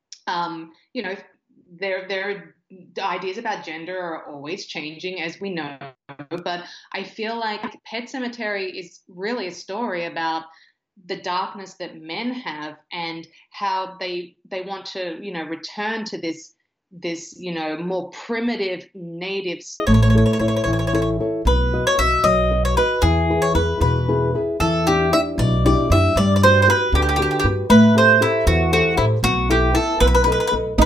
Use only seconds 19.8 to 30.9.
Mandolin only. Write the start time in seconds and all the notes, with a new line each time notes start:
19.87 C#5
19.94 C#5
20.03 C#5
20.10 C#5
20.18 C#5
20.26 C#5
20.33 C#5
20.39 C#5
20.48 C#5
20.56 C#5
20.64 C#5
20.73 C#5
20.79 C#5
20.87 C#5
20.95 C#5
21.02 C#5
21.47 B4
21.87 C#5
21.99 E5
22.24 D#5
22.65 C#5
22.77 B4
23.02 G#4
23.42 C#5
23.55 B4
23.81 B4
24.60 A4
24.87 G4
25.13 E5
25.39 D5
25.66 D5
25.92 E5
26.17 D5
26.36 D5
26.43 C5
26.62 C5
26.70 B4
26.95 G4
27.02 G4
27.09 G4
27.16 G4
27.22 G4
27.31 G4
27.40 G4
27.70 B4
27.98 C5
28.22 E4
28.47 F#4
28.73 F#4
28.97 E4
29.24 F#4
29.51 G4
29.75 A4
30.00 B4
30.07 B4
30.15 B4
30.24 B4
30.32 B4
30.40 B4
30.47 B4
30.82 B4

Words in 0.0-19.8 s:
um, you know, there there ideas about gender are always changing, as we know. But I feel like Pet Sematary is really a story about the darkness that men have and how they they want to you know return to this this you know more primitive native